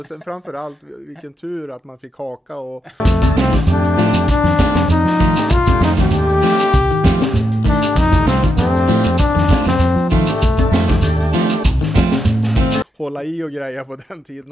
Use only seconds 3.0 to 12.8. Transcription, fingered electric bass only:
X:1
M:4/4
L:1/16
Q:"Swing 16ths" 1/4=98
K:Fmix
V:1 name="Fingered electric bass" clef=bass
F,, E,, C,, z F,,2 A,, F,, z F,, z F,, F,, F,2 z | z2 F,,2 E,,2 z2 C,, z F, z A,,2 z2 | F,, E,, C,, z F,,2 A,, F,, z F,, z F,, F,, F,2 z | z2 F,,2 E,,2 z2 C,, z F, z A,,2 z2 |]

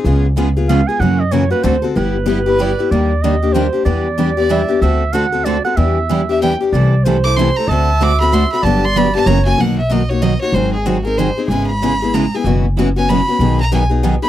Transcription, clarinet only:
X:1
M:3/4
L:1/16
Q:"Swing" 1/4=189
K:C#dor
V:1 name="Clarinet"
z8 ^e2 g2 | f2 d2 c2 B2 =c3 z | [K:G] B12 | d4 _e4 c4 |
d12 | e4 f4 d2 f2 | e8 z4 | d4 c8 |
e12 | d8 ^c4 | [K:B] z12 | z12 |
z12 | z12 | z12 |]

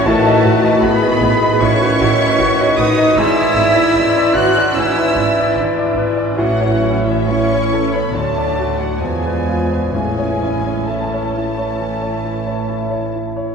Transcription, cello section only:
X:1
M:4/4
L:1/16
Q:1/4=72
K:A
V:1 name="Cello section"
A,4 B,4 C6 ^D2 | E6 F2 E4 z4 | F,3 E, C3 B, A,3 F, G,4 | G,4 A,8- A,2 z2 |]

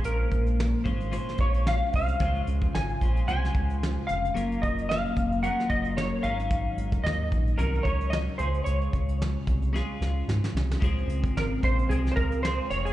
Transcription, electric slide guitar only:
X:1
M:4/4
L:1/16
Q:"Swing 16ths" 1/4=111
K:Db
V:1 name="Electric slide guitar"
B6 z4 d2 f2 f2- | f2 z2 a4 a6 f2- | f2 e2 f4 g2 e2 d2 f2- | f4 e4 B2 d2 e2 c2 |
d12- d2 z2 | z4 B2 c2 A3/2 c/2 B2 c2 d A |]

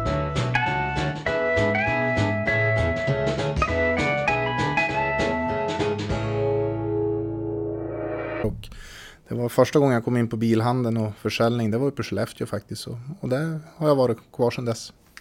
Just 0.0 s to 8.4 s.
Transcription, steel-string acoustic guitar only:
X:1
M:4/4
L:1/8
Q:"Swing" 1/4=199
K:A
V:1 name="Steel-string acoustic guitar"
[D,F,A,CF] z [D,F,A,CF] z [D,F,A,CF] z [D,F,A,CF] z | [E,B,DG] z [E,B,DG] z [E,B,DG] z [E,B,DG] z | [C,E,A,CG] z [C,E,A,CG] z [C,E,A,CG] z [C,E,A,CG] z | [E,B,DG] z [E,B,DG] z [E,B,DG] z [E,B,DG] z |
[C,E,A,CG] z [C,E,A,CG] z [C,E,A,CG] z [C,E,A,CG] z | [A,,C,E,A,CG]8- | [A,,C,E,A,CG]8 |]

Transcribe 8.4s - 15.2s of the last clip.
Och det var första gången jag kom in på bilhandeln och försäljning. Det var på Skellefteå faktiskt. Och, och där har jag varit kvar sedan dess.